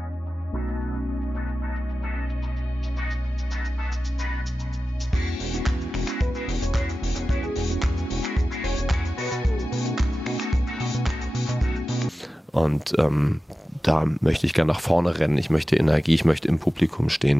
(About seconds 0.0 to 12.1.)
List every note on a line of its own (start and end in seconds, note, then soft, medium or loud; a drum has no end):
0.00 0.51 E2 medium
0.00 0.50 G#3 medium
0.00 0.50 B3 medium
0.00 0.50 C#4 medium
0.00 5.14 C#4 medium
0.00 0.50 E4 medium
0.00 0.51 F#4 medium
0.00 5.14 D#5 medium
0.12 cabasa medium
0.26 muted clean electric guitar stroke medium
0.26 cabasa medium
0.40 muted clean electric guitar stroke soft
0.40 cabasa soft
0.53 5.10 B1 medium
0.53 4.82 A3 medium
0.53 4.82 B3 medium
0.53 0.97 B3 medium
0.53 4.83 C#4 medium
0.53 4.83 D#4 medium
0.53 0.97 D#4 medium
0.53 4.83 F#4 medium
0.53 0.97 A4 loud
0.68 cabasa medium
0.81 cabasa medium
0.94 cabasa soft
1.08 muted clean electric guitar stroke soft
1.22 cabasa medium
1.35 1.49 B3 medium
1.35 1.49 D#4 medium
1.35 1.49 A4 medium
1.35 cabasa medium
1.48 cabasa soft
1.62 1.76 B3 medium
1.62 1.76 D#4 medium
1.62 1.76 A4 medium
1.76 cabasa medium
1.89 muted clean electric guitar stroke soft
1.89 cabasa medium
2.03 2.23 B3 medium
2.03 2.23 D#4 medium
2.03 2.23 A4 loud
2.03 cabasa soft
2.30 cabasa medium
2.42 muted clean electric guitar stroke medium
2.42 cabasa medium
2.56 muted clean electric guitar stroke soft
2.56 cabasa soft
2.83 muted clean electric guitar stroke soft
2.83 cabasa medium
2.96 3.11 B3 medium
2.96 3.11 D#4 medium
2.96 3.11 F#4 loud
2.96 cabasa medium
3.10 cabasa soft
3.24 muted clean electric guitar stroke soft
3.38 cabasa medium
3.51 3.65 B3 medium
3.51 3.65 D#4 medium
3.51 3.65 A4 medium
3.51 cabasa medium
3.65 cabasa soft
3.78 3.92 B3 medium
3.78 3.92 D#4 medium
3.78 3.92 A4 medium
3.92 cabasa medium
4.05 muted clean electric guitar stroke soft
4.05 cabasa medium
4.19 4.39 B3 medium
4.19 4.39 D#4 medium
4.19 4.39 B4 loud
4.19 cabasa soft
4.46 cabasa medium
4.59 muted clean electric guitar stroke medium
4.59 cabasa medium
4.73 muted clean electric guitar stroke soft
4.73 cabasa soft
5.00 muted clean electric guitar stroke soft
5.00 cabasa medium
5.13 5.35 E2 loud
5.13 5.50 G#3 medium
5.13 5.50 B3 medium
5.13 5.27 C#4 loud
5.13 5.51 C#4 medium
5.13 5.51 E4 medium
5.13 5.27 E4 medium
5.13 5.27 F#4 medium
5.13 12.09 F#4 medium
5.13 5.51 F#4 medium
5.13 5.27 G#4 loud
5.13 12.09 G#5 medium
5.13 kick loud
5.13 closed hi-hat medium
5.13 crash loud
5.13 cabasa medium
5.27 cabasa soft
5.40 5.61 E1 medium
5.40 muted clean electric guitar stroke soft
5.40 open hi-hat loud
5.53 5.91 G#3 medium
5.53 5.91 B3 medium
5.53 5.91 C#4 medium
5.53 5.91 E4 medium
5.53 5.91 F#4 loud
5.53 closed hi-hat medium
5.53 cabasa medium
5.67 5.88 E2 medium
5.67 kick loud
5.67 clap loud
5.67 closed hi-hat medium
5.67 cabasa medium
5.81 muted clean electric guitar stroke soft
5.81 cabasa medium
5.93 6.05 E1 medium
5.93 7.26 G#3 medium
5.93 7.26 B3 medium
5.93 7.26 C#4 medium
5.93 7.26 E4 medium
5.93 7.27 F#4 medium
5.93 finger snap medium
5.93 muted clean electric guitar stroke medium
5.93 open hi-hat medium
6.07 6.21 C#4 medium
6.07 6.21 E4 medium
6.07 6.21 F#4 medium
6.07 6.21 G#4 medium
6.07 finger snap medium
6.07 closed hi-hat medium
6.07 cabasa medium
6.21 6.32 E2 medium
6.21 6.30 B4 loud
6.21 kick loud
6.21 closed hi-hat medium
6.21 cabasa medium
6.35 6.48 C#4 medium
6.35 6.48 E4 loud
6.35 6.48 F#4 medium
6.35 6.48 G#4 loud
6.35 6.43 B4 medium
6.35 cabasa soft
6.48 6.59 E1 loud
6.48 open hi-hat loud
6.62 6.72 E1 medium
6.62 6.71 C#5 medium
6.62 muted clean electric guitar stroke soft
6.62 closed hi-hat medium
6.62 cabasa medium
6.74 6.96 E2 medium
6.74 6.89 C#4 medium
6.74 6.89 E4 medium
6.74 6.89 F#4 medium
6.74 6.89 G#4 medium
6.74 6.84 C#5 medium
6.74 kick loud
6.74 clap loud
6.74 closed hi-hat medium
6.74 cabasa medium
6.89 closed hi-hat medium
6.89 cabasa medium
7.02 7.13 E1 medium
7.02 muted clean electric guitar stroke soft
7.02 open hi-hat loud
7.16 7.26 E1 loud
7.16 closed hi-hat medium
7.16 cabasa medium
7.29 7.51 E2 loud
7.29 7.66 G#3 medium
7.29 7.66 B3 medium
7.29 7.43 C#4 loud
7.29 7.67 C#4 medium
7.29 7.67 E4 medium
7.29 7.43 E4 medium
7.29 7.43 F#4 loud
7.29 7.67 F#4 medium
7.29 7.43 G#4 loud
7.29 7.41 C#5 medium
7.29 kick loud
7.29 closed hi-hat medium
7.29 cabasa medium
7.43 7.63 G#4 medium
7.43 cabasa soft
7.56 7.78 E1 medium
7.56 muted clean electric guitar stroke soft
7.56 open hi-hat loud
7.70 8.07 G#3 medium
7.70 8.07 B3 medium
7.70 8.07 C#4 medium
7.70 8.07 E4 medium
7.70 8.07 F#4 loud
7.70 closed hi-hat medium
7.70 cabasa medium
7.83 8.05 E2 medium
7.83 kick loud
7.83 clap loud
7.83 closed hi-hat medium
7.83 cabasa medium
7.96 muted clean electric guitar stroke soft
7.96 cabasa soft
8.09 8.21 E1 medium
8.09 9.16 G#3 medium
8.09 9.16 B3 medium
8.09 9.17 C#4 medium
8.09 9.17 E4 medium
8.09 9.17 F#4 medium
8.09 muted clean electric guitar stroke medium
8.09 open hi-hat loud
8.23 8.37 C#4 medium
8.23 8.37 E4 medium
8.23 8.37 F#4 medium
8.23 8.37 G#4 medium
8.23 finger snap medium
8.23 closed hi-hat medium
8.23 cabasa medium
8.37 8.48 E2 medium
8.37 kick loud
8.37 closed hi-hat medium
8.37 cabasa medium
8.50 8.64 C#4 loud
8.50 8.63 E4 loud
8.50 8.64 F#4 medium
8.50 8.64 G#4 loud
8.50 cabasa medium
8.64 8.75 E1 loud
8.64 8.84 C#5 medium
8.64 8.89 G#5 medium
8.64 open hi-hat loud
8.77 8.88 E1 medium
8.77 muted clean electric guitar stroke soft
8.77 closed hi-hat medium
8.77 cabasa medium
8.90 9.12 E2 medium
8.90 9.05 C#4 medium
8.90 9.05 E4 medium
8.90 9.05 F#4 medium
8.90 9.05 G#4 medium
8.90 9.16 F#5 medium
8.90 kick loud
8.90 clap loud
8.90 closed hi-hat medium
8.90 cabasa medium
9.05 closed hi-hat medium
9.05 cabasa soft
9.17 9.29 B2 medium
9.17 9.62 B3 medium
9.17 9.62 D#4 medium
9.17 9.62 F#4 medium
9.17 9.62 A4 loud
9.17 9.59 B4 medium
9.17 9.43 D#5 medium
9.17 open hi-hat loud
9.32 9.42 B2 loud
9.32 closed hi-hat medium
9.32 cabasa medium
9.44 9.66 B1 loud
9.44 9.82 A3 medium
9.44 9.82 B3 medium
9.44 9.83 C#4 medium
9.44 9.83 D#4 medium
9.44 9.83 F#4 medium
9.44 kick loud
9.44 closed hi-hat medium
9.44 cabasa medium
9.59 cabasa soft
9.72 9.94 B2 medium
9.72 muted clean electric guitar stroke soft
9.72 open hi-hat loud
9.85 10.23 A3 medium
9.85 10.23 B3 medium
9.85 10.23 C#4 medium
9.85 10.23 D#4 medium
9.85 10.23 F#4 loud
9.85 closed hi-hat medium
9.85 cabasa medium
9.99 10.21 B1 medium
9.99 kick loud
9.99 clap loud
9.99 closed hi-hat medium
9.99 cabasa medium
10.13 muted clean electric guitar stroke soft
10.13 cabasa medium
10.25 10.37 B2 medium
10.25 11.58 A3 medium
10.25 11.58 B3 medium
10.25 11.58 C#4 medium
10.25 11.58 D#4 medium
10.25 11.59 F#4 medium
10.25 finger snap medium
10.25 muted clean electric guitar stroke medium
10.25 open hi-hat loud
10.40 10.54 B3 medium
10.40 10.54 D#4 medium
10.40 10.54 F#4 medium
10.40 10.54 A4 loud
10.40 finger snap medium
10.40 closed hi-hat medium
10.40 cabasa medium
10.53 10.64 B1 medium
10.53 kick loud
10.53 closed hi-hat medium
10.53 cabasa medium
10.67 10.81 B3 loud
10.67 10.80 D#4 loud
10.67 10.81 F#4 loud
10.67 10.81 A4 loud
10.67 cabasa soft
10.80 10.91 B2 loud
10.80 open hi-hat loud
10.94 11.05 B2 medium
10.94 muted clean electric guitar stroke soft
10.94 closed hi-hat medium
10.94 cabasa medium
11.07 11.29 B1 medium
11.07 11.21 B3 medium
11.07 11.22 D#4 medium
11.07 11.22 F#4 medium
11.07 11.22 A4 medium
11.07 kick loud
11.07 clap loud
11.07 closed hi-hat medium
11.07 cabasa medium
11.21 closed hi-hat medium
11.21 cabasa soft
11.34 11.45 B2 medium
11.34 muted clean electric guitar stroke soft
11.34 open hi-hat loud
11.49 11.59 B2 loud
11.49 closed hi-hat medium
11.49 cabasa medium
11.61 11.83 B1 medium
11.61 11.99 A3 medium
11.61 11.99 B3 medium
11.61 11.76 B3 loud
11.61 11.99 C#4 medium
11.61 11.99 D#4 medium
11.61 11.76 D#4 medium
11.61 11.99 F#4 medium
11.61 11.76 F#4 medium
11.61 11.76 A4 loud
11.61 kick loud
11.61 closed hi-hat medium
11.61 cabasa medium
11.76 cabasa soft
11.88 12.09 B2 medium
11.88 muted clean electric guitar stroke soft
11.88 open hi-hat loud
12.01 12.09 A3 medium
12.01 12.09 B3 medium
12.01 12.09 C#4 medium
12.01 12.09 D#4 medium
12.01 12.09 F#4 loud
12.01 finger snap medium
12.01 closed hi-hat medium
12.01 cabasa medium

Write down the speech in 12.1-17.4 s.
Und ähm, da möchte ich gerne nach vorne rennen. Ich möchte Energie, ich möchte im Publikum stehen.